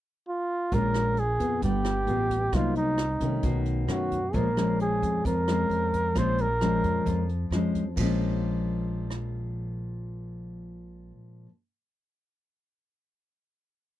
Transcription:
0.28 F4
0.72 A#1 A#2 G#3 C#4 F4 A#4, kick, closed hi-hat
0.94 cross-stick, closed hi-hat
1.17 G#4, closed hi-hat
1.40 F2 B3 F4, kick, closed hi-hat
1.62 G1 G3 G4, kick, closed hi-hat
1.85 cross-stick, closed hi-hat
2.07 A1 B3 F4 G#4, closed hi-hat
2.30 kick, closed hi-hat
2.53 C2 C3 F#3 A#3 D#4 F4, kick, cross-stick, closed hi-hat
2.75 D#4, closed hi-hat
2.98 cross-stick, closed hi-hat
3.20 C2 D#3 A3 C#4, kick, closed hi-hat
3.43 B1 B2, kick, closed hi-hat
3.65 closed hi-hat
3.88 F#2 D#3 A3 C#4 F#4, cross-stick, closed hi-hat
4.11 kick, closed hi-hat
4.33 A#1 A#2 F3 G#3 C#4 A#4, kick, closed hi-hat
4.56 F3 G#3 C#4, cross-stick, closed hi-hat
4.80 G#4, closed hi-hat
5.02 F2, kick, closed hi-hat
5.25 F2 A#4, kick, closed hi-hat
5.48 F3 G#3 C#4, cross-stick, closed hi-hat
5.70 F2, closed hi-hat
5.93 kick, closed hi-hat
6.15 A#1 A#2 F3 G#3 C#4 C5, kick, cross-stick, closed hi-hat
6.38 A#4, closed hi-hat
6.61 F3 G#3 C#4, cross-stick, closed hi-hat
6.84 F2, kick, closed hi-hat
7.06 F2, kick, closed hi-hat
7.29 closed hi-hat
7.51 F2 F3 G#3 C#4, cross-stick, closed hi-hat
7.75 kick, closed hi-hat
7.96 A#1 A#2 F3, kick, crash
8.00 G#3 C#4
9.10 cross-stick

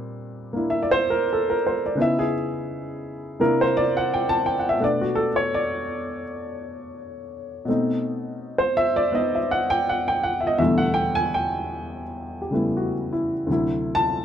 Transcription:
Already playing: A#2 G3 C4 D4
0.53 A#3 D4 E4
0.70 E5
0.82 D5
0.91 C5
1.10 A#4
1.33 A4
1.50 A#4
1.67 C5
1.86 D5
1.95 C#3 B3 D#4
2.00 E4 E5
2.19 G#4
3.40 C3 A#3 D4 E4 A#4
3.61 C5
3.77 D5
3.97 F#5
4.14 G5
4.29 A5
4.46 G5
4.59 F#5
4.69 E5
4.78 B2 A3 B3
4.82 D4 D5
5.01 F#4
5.15 A4
5.36 C#5
5.54 D5
7.65 B2 A3 C4
7.70 D#4
8.58 C5
8.77 E5
8.96 D5
9.12 B3 D#4 D#5
9.35 E5
9.51 F#5
9.70 G5
9.89 F#5
10.08 G5
10.23 F#5
10.40 E5
10.47 D#5
10.58 E2 B2 E3 G3 A3 E5
10.63 D3
10.78 F#5
10.94 G5
11.15 G#5
11.34 G5
12.42 G4
12.51 C#3 G3 A3 B3 E4
12.77 F#4
13.13 E4
13.47 D2 C3 F#3
13.52 E4
13.95 A5

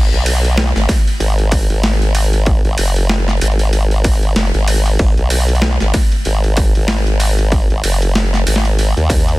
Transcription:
0.12 B1, open hi-hat
0.26 open hi-hat
0.45 open hi-hat
0.58 snare, open hi-hat
0.75 G#1, snare, open hi-hat
0.89 kick, snare, open hi-hat
1.07 open hi-hat
1.20 G#1, open hi-hat
1.38 open hi-hat
1.52 kick, open hi-hat
1.70 G#1, open hi-hat
1.83 snare, open hi-hat
2.02 open hi-hat
2.15 open hi-hat
2.33 open hi-hat
2.46 kick, open hi-hat
2.65 G#1, open hi-hat
2.78 F#1, open hi-hat
2.96 open hi-hat
3.09 snare, open hi-hat
3.28 snare, open hi-hat
3.31 open hi-hat
3.37 open hi-hat
3.41 G#1, open hi-hat
3.47 open hi-hat
3.52 open hi-hat
3.59 open hi-hat
3.73 open hi-hat
3.91 open hi-hat
4.04 kick, open hi-hat
4.23 open hi-hat
4.36 F#1, snare, open hi-hat
4.54 G#1, open hi-hat
4.68 open hi-hat
4.86 open hi-hat
4.99 G#1, kick, open hi-hat
5.17 B1, open hi-hat
5.30 open hi-hat
5.49 open hi-hat
5.55 open hi-hat
5.62 snare, open hi-hat
5.71 open hi-hat
5.80 G#1, snare, open hi-hat
5.94 kick, snare, open hi-hat
6.12 open hi-hat
6.25 G#1, open hi-hat
6.44 open hi-hat
6.57 kick, open hi-hat
6.75 G#1, open hi-hat
6.88 snare, open hi-hat
7.07 open hi-hat
7.20 open hi-hat
7.39 open hi-hat
7.52 kick, open hi-hat
7.70 G#1, open hi-hat
7.83 F#1, open hi-hat
8.02 open hi-hat
8.15 snare, open hi-hat
8.34 snare, open hi-hat
8.46 G#1, open hi-hat
8.56 snare
8.65 open hi-hat
8.79 open hi-hat
8.97 D#2, open hi-hat
9.10 kick, open hi-hat
9.29 open hi-hat

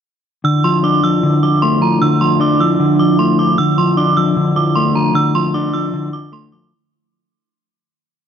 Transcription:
0.44 D3 F3 D4 E4 E6
0.64 F3 C6
0.84 D4 D6
1.04 F3 E6
1.23 D3
1.43 F3 D6
1.62 A3 C6
1.81 F3 A#5
2.02 D3 E6
2.21 F3 C6
2.40 D4 D6
2.60 F3 E6
2.80 D3
2.99 F3 D6
3.19 A3 C6
3.39 F3 D6
3.58 D3 E6
3.78 F3 C6
3.97 D4 D6
4.17 F3 E6
4.37 D3
4.56 F3 D6
4.75 A3 C6
4.95 F3 A#5
5.14 D3 E6
5.35 F3 C6
5.54 D4 D6
5.73 F3 E6
5.94 D3
6.13 F3 D6
6.32 A3 C6
6.52 F3 D6

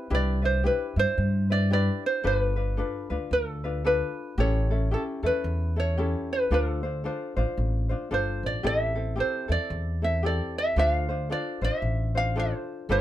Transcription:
Already playing: C4 E4 B4
0.10 C2 D4 E4 G4 B4
0.15 D5
0.42 D4 E4 B4 C5
0.64 D4 E4 G4 B4
0.96 G2 D4 E4 C5
1.18 G2
1.50 D4 E4 B4 D5
1.70 D4 E4 G4 B4 D5
2.06 C5
2.24 G1 D4 F4 A4 B4 C5
2.38 B4
2.56 D4 F4 B4
2.77 D4 F4 A4 B4
3.10 D2 D4 F4 B4
3.31 D2 A4
3.64 D4 F4 B4
3.85 D4 F4 A4 B4
4.38 A1 C#4 E4 G4 A4 C#5
4.71 C#4 E4 A4
4.91 C#4 E4 G4 A4
5.23 E2 C#4 E4 A4 B4
5.44 E2
5.76 C#4 E4 A4 C#5
5.97 C#4 E4 G4 A4
6.33 B4
6.51 D2 D4 F4 A4 C5
6.83 D4 F4 C5
7.04 D4 F4 A4 C5
7.36 A1 D4 F4 C5
7.57 A1
7.89 D4 F4 C5
8.11 G1 D4 F4 A4 C5
8.43 A1 D5
8.63 A1 C4 E4 G4 A4 E5
8.95 C4 E4 A4
9.16 C4 E4 G4 A4
9.20 C5
9.48 E2 C4 E4 A4 D5
9.70 E2
10.02 C4 E4 A4 E5
10.23 C4 E4 G4 A4 D5
10.58 E5
10.76 D2 D4 F4 A4 C5 E5
10.90 F5
11.09 D4 F4 C5
11.30 D4 F4 A4 C5 D5
11.61 A1 D4 F4 C5 E5
11.82 A1
12.15 D4 F4 C5 F5
12.36 D4 F4 A4 C5
12.89 G1 D4 F4 A4 B4 D5

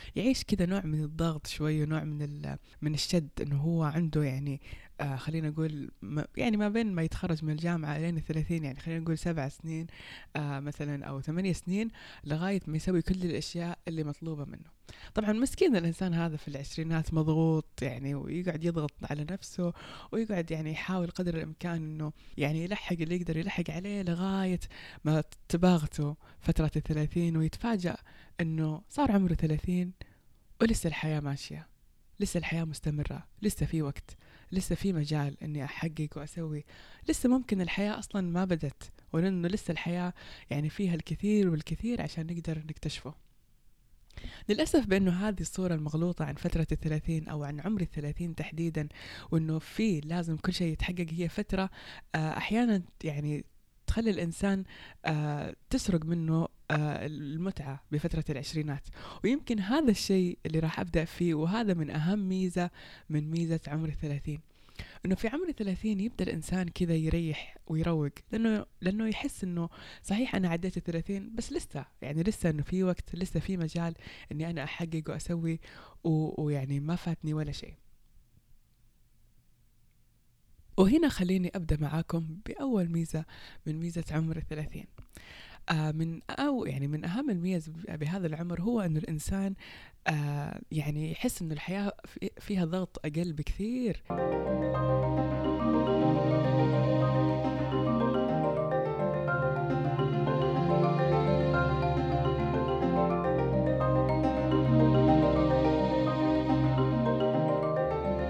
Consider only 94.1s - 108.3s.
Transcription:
Already playing: F4 F5 D6
94.18 C2 C4 D#4 G4 C5
94.32 A#4 G5
94.46 G3 D#4 C5 D5
94.60 D#4 C5
94.74 C3 D#4 C5 D#5 D#6
94.89 G4 C5
95.03 D#4 D#5 A#5
95.17 C4 G5
95.31 C3 D4 D#5
95.35 D#4
95.44 C4 G4 C6
95.59 A#3 D#4 D#5 D6
95.64 D#4
95.73 C4 A#4 C5 A#5
95.87 G4 D#5
95.94 D#4
96.01 D#3 C4 G5
96.16 A#4 D5 C6
96.23 D#4
96.31 D#4 D#5 D6
96.44 G4 C5
96.52 D#4
96.59 A#4 G5
96.73 G3 C5 D5
96.81 D#4
96.87 D#4 C5
97.00 C3 C5 D#5 D#6
97.11 D#4 C5
97.15 G4
97.29 D#5 A#5
97.40 D#4 G5
97.44 C4
97.57 C3 D4 D#5
97.69 C4 D#4 G4 C6
97.85 A#3 D#4 D#5 D6
97.99 C4 D#4 A#4 C5 A#5
98.14 G4 D#5
98.28 D#3 C4 D#4 G5
98.43 A#4 D5 C6
98.57 D#4 D#5 D6
98.71 D2 C4 F4 G4 C5
98.85 A4 G5
98.99 G3 F4 C5 D5
99.13 F4 C5
99.28 C3 F4 C5 F5 F6
99.42 G4 C5
99.56 F4 F5 A5
99.70 C4 G5
99.84 C3 D4 F5
99.89 F4
99.98 C4 G4 C6
100.12 A3 F4 F5
100.18 F4
100.26 C4 A4 C5 A5
100.40 G4 F5
100.47 F4
100.54 F3 C4 G5
100.69 A4 D5 C6
100.77 F4
100.83 F4 F5 D6
100.98 G4 C5
101.06 F4
101.12 A4 G5
101.26 G3 C5 D5
101.35 F4
101.40 F4 C5
101.54 C3 C5 F5 F6
101.65 F4 G4 C5
101.82 F5 A5
101.93 C4 F4 G5
102.10 C3 D4 F5
102.23 C4 F4 G4 C6
102.39 A3 F4 F5
102.52 C4 F4 A4 C5 A5
102.67 G4 F5
102.81 F3 C4 F4 G5
102.96 A4 D5 C6
103.10 F4 F5 D6
103.24 C2 C4 D#4 G4 C5
103.38 A#4 G5
103.52 G3 D#4 D5
103.66 D#4 C5
103.80 C3 D#4 C5 D#5 D#6
103.95 G4 C5
104.09 D#4 D#5 A#5
104.23 C4 G5
104.37 C3 D4 D#5
104.41 D#4
104.51 C4 G4 C6
104.65 A#3 D#4 D#5
104.69 D#4
104.80 A#4 C5 A#5
104.94 G4 D#5
104.99 D#4
105.08 D#3 C4 G5
105.22 A#4 D5 C6
105.29 D#4
105.36 D#4 D#5 D6
105.50 G4 C5
105.58 D#4
105.64 A#4 G5
105.78 G3 D5
105.87 D#4
105.92 D#4 C5
106.07 C3 C5 D#6
106.16 D#4
106.21 G4 C5
106.35 D#5 A#5
106.46 C4 D#4 G5
106.63 C3 D4 D#5
106.74 C4 D#4 G4 C6
106.92 A#3 D#4 D#5
107.04 D#4 A#4 C5 A#5
107.20 G4 D#5
107.33 D#3 C4 D#4 G5
107.48 A#4 D5 C6
107.62 D#4 D#5 D6
107.76 D2 C4 F4 G4 C5
107.91 A4 G5
108.04 G3 F4 D5
108.19 F4 C5

